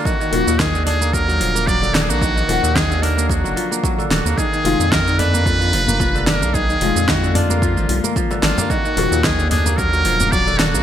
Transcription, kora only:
X:1
M:4/4
L:1/16
Q:"Swing 16ths" 1/4=111
K:Ebm
V:1 name="Kora" clef=bass
E, E, F, B,, E, =D, =D B, G, G, F, B, G, D, D B, | E, E, F, B,, E, =D, =D B, G, G, F, B, G, D, D B, | E, E, F, B,, E, =D, =D B, F, F, F, B, F, D, D B, | E, E, F, B,, E, =D, =D B, F, F, F, B, F, D, D B, |
E, E, F, B,, E, =D, =D B, G, G, F, B, G, D, D B, |]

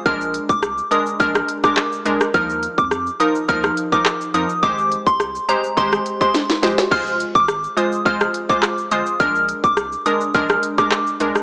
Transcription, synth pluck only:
X:1
M:4/4
L:1/16
Q:1/4=105
K:Bbmix
V:1 name="Synth pluck"
[A,DB]4 z2 [A,DB] z [A,DB]3 [A,DB] z2 [A,DB] z | [F,EB]4 z2 [F,EB] z [F,EB]3 [F,EB] z2 [F,EB] z | [A,Gc]4 z2 [A,Gc] z [A,Gc]3 [A,Gc] z2 [A,Gc] z | [A,Fc]4 z2 [A,Fc] z [A,Fc]3 [A,Fc] z2 [A,Fc] z |
[A,DB]4 z2 [A,DB] z [A,DB]3 [A,DB] z2 [A,DB] z |]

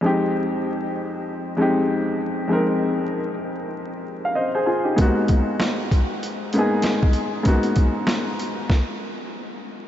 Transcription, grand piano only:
X:1
M:4/4
L:1/16
Q:"Swing 16ths" 1/4=97
K:Fm
V:1 name="Grand piano"
z16 | z8 z3 f [ce] [Ac] [FA] [EG]- | [EG] z12 z3 | z16 |]
V:2 name="Grand piano"
[F,,A,CEG]4 z6 [F,,A,CEG]4 z2 | [F,,A,CEB]4 z12 | [A,,B,_CE_G]4 z6 [A,,B,CEA]4 z2 | [A,,B,_CE_G]4 z12 |]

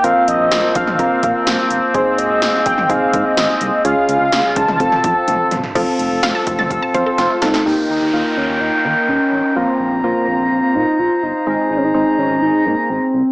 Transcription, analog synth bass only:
X:1
M:4/4
L:1/16
Q:1/4=126
K:Bbdor
V:1 name="Analog synth bass" clef=bass
B,,, z B,,, B,,, B,,, z B,,, B,,, B,,, z B,, z B,,, z G,,, z | A,,, z A,,, A,,, A,,, z A,,, A,,, A,,, z A,, z A,,, z C,, z | D,, z D,, D,, D,, z D,, D,, F,,, z F,, z F,,, z G,,, z | F,,, z F,,, F,,, F,,, z F,,, F,,, F,,, z F,, z F,,, z D,, z |
E,, z E,, E,, E,, z E,, E,, E,, z E, z E,, z A,,, z | B,,, z B,,, B,,, B,,, z B,,, B,,, B,,, z B,, z B,,, z G,,, z | A,,, z A,,, A,,, A,,, z A,,, A,,, A,,, z A,, z A,,, z C,, z |]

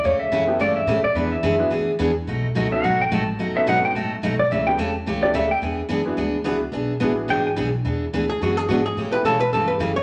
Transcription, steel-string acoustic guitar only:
X:1
M:4/4
L:1/8
Q:"Swing" 1/4=215
K:Emix
V:1 name="Steel-string acoustic guitar"
[C,E,A,C=G] z [C,E,A,CG] z [C,E,A,CG] z [C,E,A,CG] z | [E,B,DG] z [E,B,DG] z [E,B,DG] z [E,B,DG] z | [B,,F,A,^DF] z [B,,F,A,DF] z [B,,F,A,DF] z [B,,F,A,DF] z | [B,,F,A,^DF] z [B,,F,A,DF] z [B,,F,A,DF] z [B,,F,A,DF] z |
[C,E,A,C=G] z [C,E,A,CG] z [C,E,A,CG] z [C,E,A,CG] z | [E,B,DG] z [E,B,DG] z [E,B,DG] z [E,B,DG] z | [E,B,DG] z [E,B,DG] z [E,B,DG] z [E,B,DG] z | [E,B,DG] z [E,B,DG] z [E,B,DG] z [E,B,DG] z |
[C,E,A,C=G] z [C,E,A,CG] z [C,E,A,CG] z [C,E,A,CG] z |]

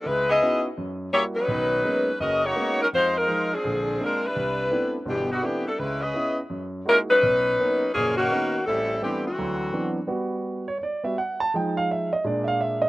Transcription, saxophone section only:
X:1
M:4/4
L:1/8
Q:"Swing" 1/4=168
K:Bphr
V:1 name="Saxophone section"
[^G,^DEB] [B,E^G^d]2 z3 [^A,E=G^c] [F,^C_EB]- | [F,^C_EB]4 [CF^A^d] [^A,^DF^c]2 [F,CDA] | [_A,_E=Fc] [A,EF_B]2 [=F,CD_A]3 [A,DFB] [G,D=E=B]- | [G,DEB]3 z [E,B,DG] [D,G,B,F] [E,B,DG] [G,DEA] |
[^G,^CEB] [C^GB_e]2 z3 [G,C=E^A] [F,C^DB]- | [F,^C^DB]4 [=F,^A,C_A] [^D,^A,C^F]3 | [G,CEA]2 [E,B,CG] [E,A,CF]4 z | z8 |
z8 |]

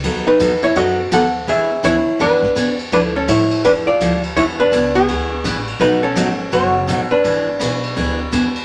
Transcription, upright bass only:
X:1
M:4/4
L:1/8
Q:"Swing" 1/4=167
K:Emix
V:1 name="Upright bass" clef=bass
^D,,2 E,,2 F,,2 D,,2 | E,,2 D,, z F,,2 E,,2 | D,,2 A,,2 =F,,2 D,,2 | E,,2 C,,2 D,,2 A,,,2 |
B,,,2 G,,,2 F,,,2 A,,, z | G,,,2 B,,,2 D,,2 E,,2 |]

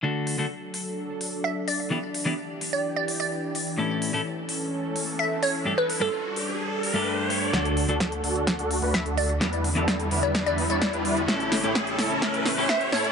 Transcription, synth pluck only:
X:1
M:4/4
L:1/16
Q:1/4=128
K:D
V:1 name="Synth pluck"
z12 e z d z | z6 z d z d z d4 z | z12 e z c z | z B z A3 z8 z2 |
z12 e z d z | z6 z d z d z d4 z | z12 e z c z |]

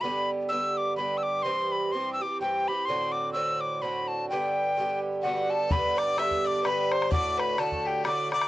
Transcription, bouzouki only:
X:1
M:3/4
L:1/8
Q:"Swing" 1/4=127
K:G
V:1 name="Bouzouki"
[G,,D,B,G]2 [G,,D,B,G]2 [G,,D,B,G]2 | [G,,E,CG]2 [G,,E,CG] [E,CG] [G,,E,CG] [E,CG] | [A,,D,CF]2 [A,,D,CF]2 [A,,D,CF]2 | [G,,D,B,G]2 [G,,D,B,G]2 [G,,D,B,G]2 |
[G,,D,B,G]2 [G,,D,B,G]2 [G,,D,B,G]2 | [A,,D,A,F]2 [A,,D,A,F]2 [A,,D,A,F] [D,A,F] |]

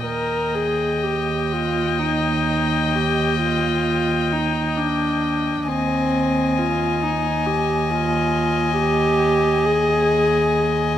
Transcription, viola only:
X:1
M:12/8
L:1/8
Q:3/8=44
K:Eb
V:1 name="Viola"
B A G F E2 G F2 E D2 | C2 F E G F2 G2 A3 |]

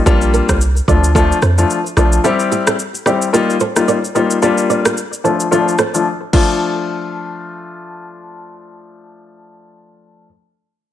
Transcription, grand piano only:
X:1
M:4/4
L:1/16
Q:"Swing 16ths" 1/4=110
K:Dm
V:1 name="Grand piano"
[G,B,DF]4 z2 [F,A,DF]2 [F,A,DF]2 z [F,A,DF] z2 [F,A,DF]2 | [G,CEG]4 z2 [G,CEG]2 [G,B,_EF]2 z [G,B,EF] z2 [G,B,EF]2 | [G,B,DF]4 z2 [F,A,DF]2 [F,A,DF]2 z [F,A,DF] z2 [F,A,DF]2- | [F,A,DF]16- |
[F,A,DF]16 |]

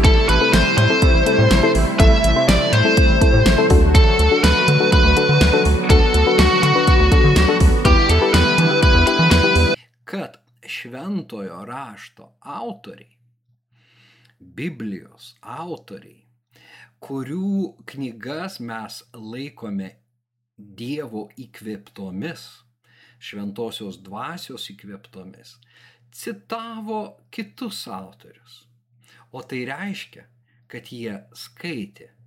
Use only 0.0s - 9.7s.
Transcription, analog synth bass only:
X:1
M:4/4
L:1/16
Q:1/4=123
K:Dmix
V:1 name="Analog synth bass" clef=bass
z2 A,,, z A,,, z A,, z2 A,,, z A,, A,,, z A,,, z | A,,, z A,,, z A,,, z A,, z2 A,,, z A,, A,,, z D,,2- | D,, z D,, z D,, z D, z2 D,, z D, D,, z D,, z | D,, z D,, z D,, z D, z2 D,, z D, D,, z D,, z |
E,, z E,, z E,, z E, z2 E,, z E, E,, z E,, z |]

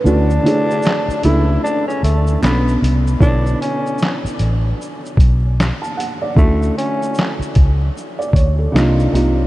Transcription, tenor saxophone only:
X:1
M:4/4
L:1/16
Q:"Swing 16ths" 1/4=76
K:Dlyd
V:1 name="Tenor saxophone"
D6 E2 D C A,2 B,2 z2 | D2 C3 z8 z3 | A,2 C3 z8 z3 |]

